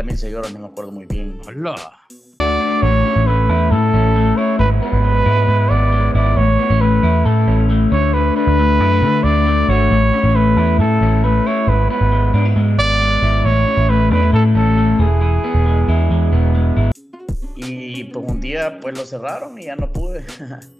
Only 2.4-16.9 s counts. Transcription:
2.40 2.57 D2 medium
2.40 2.83 D3 medium
2.40 2.88 A3 medium
2.40 2.60 D4 medium
2.40 2.88 F#4 medium
2.40 2.84 D5 loud
2.61 2.88 D4 medium
2.82 3.02 A1 loud
2.82 4.59 A2 medium
2.82 3.28 C#5 loud
3.05 3.93 C#4 medium
3.16 3.49 A1 loud
3.27 3.70 A3 medium
3.27 3.73 B4 medium
3.49 3.73 E2 medium
3.49 4.37 E4 medium
3.71 3.90 A2 medium
3.71 4.15 A3 medium
3.71 4.38 A4 loud
3.94 4.31 A1 medium
3.94 4.65 C#4 medium
4.16 4.65 A3 medium
4.37 5.25 E4 medium
4.37 4.58 C#5 medium
4.59 4.79 G#1 loud
4.59 6.36 G#2 medium
4.59 4.69 B4 loud
4.81 5.69 B3 medium
4.81 5.71 B4 loud
4.93 5.21 G#1 loud
5.04 5.47 G#3 medium
5.26 5.45 G#2 medium
5.26 6.14 E4 medium
5.48 5.67 G#2 loud
5.48 5.91 G#3 medium
5.70 6.08 G#1 medium
5.70 6.41 B3 medium
5.70 6.14 D5 loud
5.93 6.41 G#3 medium
6.14 6.34 G#1 medium
6.14 6.41 E4 medium
6.14 6.38 D5 medium
6.37 6.56 A1 loud
6.37 7.96 A2 medium
6.37 6.83 C#5 loud
6.59 6.70 B3 medium
6.70 6.99 A1 loud
6.70 7.47 C#4 soft
6.81 7.25 A3 medium
6.81 7.27 B4 medium
7.03 7.22 E2 medium
7.03 7.96 E4 medium
7.25 7.45 A2 loud
7.25 7.69 A3 medium
7.25 7.65 A4 medium
7.48 7.85 A1 medium
7.48 7.96 C#4 medium
7.70 8.58 A3 medium
7.91 8.30 D2 medium
7.91 8.13 D3 medium
7.91 8.15 C#5 medium
8.14 9.91 D3 medium
8.14 8.36 B4 loud
8.36 9.24 D4 medium
8.36 9.25 B4 loud
8.47 8.80 D2 medium
8.59 9.02 A3 medium
8.80 9.04 F#2 medium
8.80 8.92 E4 medium
8.92 9.68 F#4 medium
9.02 9.21 D3 loud
9.02 9.47 A3 medium
9.24 9.62 D2 medium
9.24 9.96 D4 medium
9.24 9.71 D5 loud
9.47 9.96 A3 medium
9.69 9.88 G#1 medium
9.69 9.96 F#4 medium
9.69 10.37 C#5 loud
9.91 10.10 A1 loud
9.91 11.67 A2 medium
10.13 11.01 C#4 medium
10.24 10.57 A1 loud
10.36 10.79 A3 medium
10.36 10.79 B4 loud
10.57 10.80 E2 medium
10.57 11.46 E4 medium
10.79 10.98 A2 loud
10.79 11.23 A3 medium
10.79 11.25 A4 loud
11.01 11.39 A1 medium
11.01 11.73 C#4 medium
11.24 11.73 A3 medium
11.24 11.48 B4 medium
11.46 12.34 E4 medium
11.46 11.70 C#5 medium
11.68 11.87 G#1 loud
11.68 13.44 G#2 medium
11.68 11.90 B4 medium
11.90 12.77 B3 medium
11.90 12.48 B4 medium
12.01 12.29 G#1 loud
12.12 12.55 G#3 medium
12.34 12.53 G#2 medium
12.34 12.45 D4 medium
12.45 13.21 E4 medium
12.56 12.75 G#2 loud
12.56 12.99 G#3 medium
12.78 13.16 G#1 medium
12.78 13.49 B3 medium
12.78 13.47 D5 loud
13.01 13.49 G#3 medium
13.22 13.41 G#1 medium
13.22 14.10 E4 medium
13.45 13.64 A1 loud
13.45 15.04 A2 medium
13.45 13.91 C#5 loud
13.67 14.54 C#4 medium
13.78 14.11 A1 loud
13.89 14.32 A3 medium
13.89 14.11 B4 loud
14.11 14.30 E2 medium
14.11 14.22 D4 medium
14.11 14.32 B4 loud
14.22 15.04 E4 medium
14.33 14.52 A2 loud
14.33 14.76 A3 medium
14.33 14.44 A4 medium
14.55 14.93 A1 medium
14.55 15.04 C#4 medium
14.55 15.02 A4 loud
14.78 15.04 A3 medium
14.99 15.37 E1 loud
14.99 15.21 E3 medium
14.99 16.55 G#4 medium
15.21 16.92 E3 medium
15.44 16.31 B3 medium
15.55 15.83 E1 medium
15.66 16.09 G#3 medium
15.88 16.07 E2 medium
15.88 16.76 E4 medium
16.11 16.29 E2 loud
16.11 16.53 G#3 medium
16.32 16.70 E1 medium
16.32 16.92 B3 medium
16.55 16.92 G#3 medium
16.77 16.92 G#1 medium
16.77 16.92 E4 medium

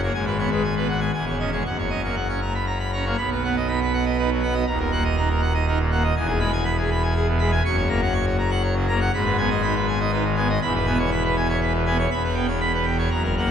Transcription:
0.02 0.12 A#3 medium
0.02 0.12 C#5 medium
0.14 1.11 G#1 medium
0.14 1.11 G#2 loud
0.14 0.25 G#5 loud
0.26 0.37 B4 medium
0.38 0.50 B3 medium
0.38 0.49 C#5 medium
0.51 0.62 G#3 medium
0.51 0.62 B4 medium
0.64 0.75 G#5 medium
0.76 0.87 B3 medium
0.76 0.87 B4 medium
0.88 0.99 F#5 medium
1.00 1.11 G#5 medium
1.14 1.63 E1 medium
1.14 1.63 E2 medium
1.14 1.25 G#5 loud
1.26 1.38 C#5 medium
1.39 1.51 C#4 medium
1.39 1.50 D#5 medium
1.52 1.63 G#3 medium
1.52 1.63 C#5 medium
1.66 3.15 F#1 medium
1.66 3.15 F#2 medium
1.66 1.77 F#5 medium
1.78 1.89 C#5 medium
1.90 2.02 C#4 medium
1.90 2.01 D#5 medium
2.04 2.15 A#3 medium
2.04 2.15 C#5 medium
2.16 2.27 F#5 medium
2.28 2.40 C#4 medium
2.28 2.40 C#5 medium
2.42 2.53 A#5 medium
2.54 2.65 B5 medium
2.66 2.78 A#5 medium
2.80 2.91 B5 medium
2.93 3.04 C#4 medium
2.93 3.04 A#5 medium
3.05 3.16 A#3 medium
3.05 3.16 C#5 medium
3.18 4.64 B1 medium
3.18 4.64 B2 medium
3.18 3.29 B5 loud
3.32 3.43 B4 medium
3.44 3.55 B3 medium
3.44 3.55 F#5 medium
3.57 3.68 D#5 medium
3.68 3.80 D#4 medium
3.68 3.79 B5 medium
3.81 3.92 B4 medium
3.93 4.04 F#5 medium
4.05 4.17 D#5 medium
4.18 4.29 D#4 medium
4.18 4.29 B4 medium
4.31 4.42 F#3 medium
4.42 4.54 B3 medium
4.42 4.54 F#5 medium
4.54 4.65 D#5 medium
4.67 6.12 D#1 medium
4.67 6.12 D#2 loud
4.67 4.78 A#5 loud
4.79 4.91 A#4 medium
4.92 5.03 A#3 medium
4.92 5.03 F#5 medium
5.04 5.16 D#5 medium
5.17 5.28 D#4 medium
5.17 5.28 A#5 medium
5.29 5.41 A#4 medium
5.41 5.53 F#5 medium
5.54 5.66 D#5 medium
5.67 5.78 D#4 medium
5.67 5.78 A#4 medium
5.80 5.91 A#2 medium
5.91 6.03 A#3 medium
5.91 6.03 F#5 medium
6.04 6.15 D#5 medium
6.16 7.61 E1 medium
6.16 7.61 E2 medium
6.16 6.27 G#5 medium
6.27 6.39 G#4 medium
6.39 6.51 G#3 medium
6.39 6.51 B5 loud
6.52 6.64 G#5 medium
6.65 6.76 B5 medium
6.78 6.89 G#4 medium
6.91 7.02 B5 medium
7.03 7.14 G#5 medium
7.16 7.27 G#4 medium
7.27 7.39 B2 medium
7.39 7.51 G#3 medium
7.39 7.51 B5 medium
7.52 7.63 G#5 medium
7.65 9.09 F#1 loud
7.65 9.10 F#2 loud
7.65 7.76 C#6 loud
7.77 7.88 C#5 medium
7.89 8.00 A#3 medium
7.89 8.00 A#5 medium
8.02 8.13 F#5 medium
8.13 8.25 C#6 medium
8.25 8.37 C#5 medium
8.38 8.50 A#5 medium
8.50 8.62 F#5 medium
8.62 8.74 C#5 loud
8.75 8.86 C#3 medium
8.88 9.00 A#3 medium
8.88 8.99 A#5 medium
9.01 9.11 F#5 medium
9.14 10.58 G#1 loud
9.14 10.58 G#2 loud
9.14 9.25 B5 loud
9.25 9.36 B4 medium
9.38 9.49 B3 medium
9.38 9.49 G#5 loud
9.50 9.62 D#5 medium
9.62 9.74 D#4 medium
9.62 9.74 B5 medium
9.76 9.87 B4 medium
9.88 9.99 G#5 medium
10.00 10.11 D#5 medium
10.12 10.24 D#4 medium
10.12 10.23 B4 medium
10.24 10.35 D#3 medium
10.36 10.48 B3 medium
10.36 10.48 G#5 loud
10.49 10.60 D#5 medium
10.61 12.07 E1 loud
10.61 12.07 E2 loud
10.61 10.73 B5 loud
10.75 10.86 B4 medium
10.86 10.98 B3 medium
10.86 10.98 G#5 medium
10.99 11.10 C#5 medium
11.11 11.23 B5 medium
11.24 11.35 B4 medium
11.37 11.48 G#5 medium
11.49 11.60 C#5 medium
11.61 11.72 B4 medium
11.74 11.85 B2 medium
11.86 11.97 B3 medium
11.86 11.97 G#5 medium
11.99 12.09 C#5 medium
12.11 13.09 E1 loud
12.11 13.09 E2 medium
12.11 12.22 B5 loud
12.24 12.35 B4 medium
12.35 12.47 B3 medium
12.35 12.46 G5 medium
12.48 12.59 C#5 medium
12.60 12.72 B5 medium
12.74 12.85 B4 medium
12.85 12.97 G5 medium
12.98 13.09 C#5 medium
13.10 13.50 F#1 medium
13.10 13.50 F#2 medium
13.10 13.22 A#5 loud
13.23 13.35 A#4 medium
13.37 13.49 A#3 medium
13.37 13.49 F#5 medium

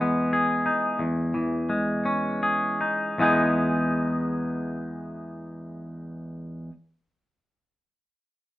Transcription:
0.00 0.69 E2 soft
0.00 1.34 E3 soft
0.00 1.69 G#3 soft
0.00 1.00 B3 soft
0.33 2.42 G#4 soft
0.66 1.02 D#4 soft
0.99 2.80 E2 soft
1.34 3.18 E3 soft
1.70 3.19 G#3 soft
2.05 3.20 C#4 soft
2.43 3.20 G#4 soft
2.81 3.20 D#4 soft
3.18 6.69 E2 soft
3.18 6.70 E3 soft
3.18 6.71 G#3 soft
3.18 6.72 B3 soft
3.18 6.72 D#4 soft
3.18 6.73 G#4 soft

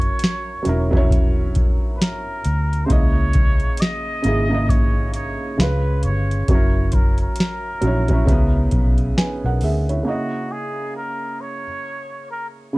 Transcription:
0.00 0.50 F#3 medium
0.00 0.51 C#4 medium
0.00 0.52 E4 medium
0.00 0.53 A#4 medium
0.00 1.08 C#5 loud
0.00 closed hi-hat soft
0.19 closed hi-hat medium
0.24 snare loud
0.63 1.79 E1 medium
0.63 0.88 F#3 medium
0.63 0.89 C#4 medium
0.63 0.89 E4 medium
0.63 closed hi-hat medium
0.69 0.91 A#4 medium
0.91 2.41 F#3 medium
0.91 2.42 C#4 medium
0.91 2.43 E4 medium
0.91 kick medium
0.97 2.44 C#5 loud
1.11 kick medium
1.11 closed hi-hat medium
1.55 kick medium
1.55 closed hi-hat medium
1.96 2.04 B4 medium
2.02 2.87 A#4 medium
2.02 snare loud
2.02 closed hi-hat medium
2.45 2.84 D2 medium
2.45 closed hi-hat medium
2.73 closed hi-hat soft
2.86 4.07 C#3 medium
2.86 4.08 A#3 medium
2.86 2.93 C5 medium
2.90 3.68 C#2 loud
2.90 4.09 E4 medium
2.90 3.82 C#5 loud
2.90 4.10 D#5 medium
2.90 kick loud
2.90 closed hi-hat medium
3.33 kick loud
3.33 closed hi-hat medium
3.60 closed hi-hat soft
3.77 4.71 D#5 loud
3.77 closed hi-hat medium
3.82 snare loud
4.22 5.37 G#1 medium
4.22 4.47 C#3 medium
4.22 4.47 A#3 medium
4.22 4.48 E4 medium
4.22 closed hi-hat medium
4.28 4.49 G#4 medium
4.49 5.56 C#3 medium
4.49 5.58 A#3 medium
4.49 5.59 E4 medium
4.54 5.60 D#5 medium
4.69 5.14 C#5 loud
4.69 kick loud
4.69 closed hi-hat medium
5.14 5.61 C#5 loud
5.14 closed hi-hat medium
5.58 6.05 C#2 loud
5.58 6.37 C#3 medium
5.58 6.38 C#4 medium
5.58 6.39 F4 medium
5.58 6.04 B4 medium
5.58 snare loud
5.58 closed hi-hat medium
5.63 6.40 B4 medium
6.03 6.43 G1 medium
6.03 6.46 C#5 medium
6.03 closed hi-hat medium
6.31 closed hi-hat soft
6.48 7.26 F#1 loud
6.48 7.67 F#3 medium
6.48 7.68 C#4 medium
6.48 6.95 C#5 loud
6.48 kick loud
6.48 closed hi-hat medium
6.53 7.69 E4 medium
6.53 7.70 A#4 medium
6.92 7.21 A#4 medium
6.92 kick loud
6.92 closed hi-hat medium
7.18 8.96 A#4 medium
7.18 closed hi-hat soft
7.36 closed hi-hat medium
7.40 snare loud
7.81 8.22 A#1 medium
7.81 8.05 F#3 medium
7.81 8.06 C#4 medium
7.81 8.07 E4 medium
7.81 closed hi-hat medium
7.87 8.08 C#5 medium
8.08 8.27 F#3 medium
8.08 8.26 C#4 medium
8.08 kick medium
8.08 closed hi-hat soft
8.12 8.28 E4 medium
8.12 8.30 F#4 medium
8.26 8.66 C#2 loud
8.26 9.83 C#3 medium
8.26 9.84 C#4 medium
8.26 9.18 E4 medium
8.26 kick loud
8.26 closed hi-hat medium
8.31 9.19 B3 loud
8.71 9.12 B1 medium
8.71 kick medium
8.71 closed hi-hat medium
8.98 closed hi-hat soft
9.18 9.43 B4 soft
9.18 9.43 G#5 medium
9.18 snare loud
9.18 closed hi-hat medium
9.44 9.60 B1 medium
9.44 9.62 A#4 medium
9.44 9.62 F#5 medium
9.61 10.01 D2 medium
9.61 9.89 G#4 soft
9.61 9.89 E5 medium
9.61 open hi-hat soft
9.89 10.05 E4 soft
9.89 10.32 C#5 medium
9.89 closed hi-hat soft
10.03 11.61 C#3 medium
10.03 11.62 A#3 medium
10.03 11.63 E4 medium
10.03 10.53 F#4 medium
10.09 11.64 D#5 medium
10.52 10.96 G#4 medium
10.96 11.42 A#4 medium
11.41 12.31 C#5 loud
12.31 12.47 A#4 medium
12.73 12.77 C#3 medium

